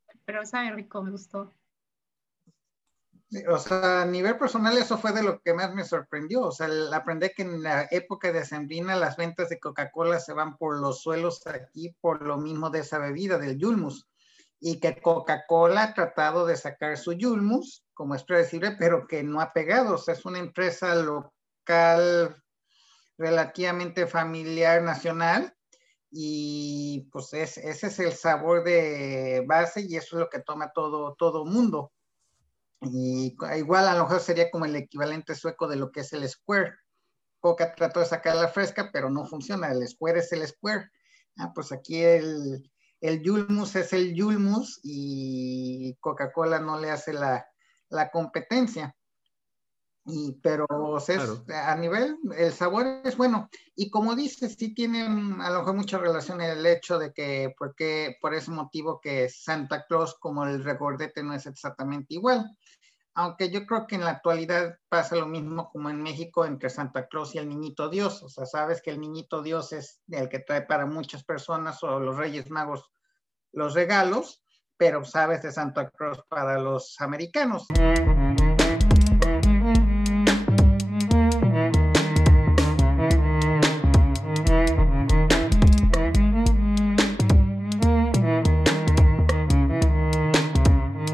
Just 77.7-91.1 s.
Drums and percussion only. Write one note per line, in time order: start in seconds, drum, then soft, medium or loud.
77.75 closed hi-hat medium
77.96 closed hi-hat medium
78.38 closed hi-hat medium
78.59 snare loud
78.59 clap loud
78.59 closed hi-hat medium
78.81 closed hi-hat medium
78.91 kick loud
78.91 closed hi-hat soft
78.96 closed hi-hat medium
79.01 closed hi-hat medium
79.06 closed hi-hat medium
79.22 cross-stick loud
79.22 closed hi-hat medium
79.43 closed hi-hat medium
79.75 closed hi-hat medium
80.06 closed hi-hat medium
80.27 snare loud
80.27 clap loud
80.58 kick loud
80.58 closed hi-hat medium
80.80 closed hi-hat medium
81.01 closed hi-hat medium
81.11 closed hi-hat medium
81.32 closed hi-hat medium
81.74 closed hi-hat medium
81.95 snare loud
81.95 clap loud
81.95 closed hi-hat medium
82.16 closed hi-hat medium
82.26 kick medium
82.26 closed hi-hat medium
82.58 cross-stick loud
82.58 snare medium
82.58 open hi-hat medium
82.79 closed hi-hat medium
83.11 closed hi-hat medium
83.42 closed hi-hat medium
83.63 snare loud
83.63 clap loud
83.94 kick loud
83.94 closed hi-hat medium
84.16 closed hi-hat medium
84.36 closed hi-hat medium
84.47 closed hi-hat medium
84.67 closed hi-hat medium
85.09 closed hi-hat medium
85.31 snare loud
85.31 clap loud
85.31 closed hi-hat medium
85.52 closed hi-hat medium
85.62 kick loud
85.62 closed hi-hat soft
85.67 closed hi-hat medium
85.73 closed hi-hat medium
85.78 closed hi-hat medium
85.94 cross-stick loud
85.94 closed hi-hat medium
86.15 closed hi-hat medium
86.46 closed hi-hat medium
86.77 closed hi-hat medium
86.98 snare loud
86.98 clap loud
87.20 closed hi-hat medium
87.30 kick loud
87.30 closed hi-hat medium
87.72 closed hi-hat medium
87.82 closed hi-hat medium
88.14 closed hi-hat medium
88.45 closed hi-hat medium
88.66 snare loud
88.66 clap loud
88.66 closed hi-hat medium
88.88 closed hi-hat medium
88.97 kick medium
88.97 closed hi-hat medium
89.29 cross-stick loud
89.29 closed hi-hat medium
89.50 closed hi-hat medium
89.82 closed hi-hat medium
90.13 closed hi-hat medium
90.34 snare loud
90.34 clap loud
90.56 closed hi-hat medium
90.65 kick medium
90.65 closed hi-hat medium
91.07 closed hi-hat medium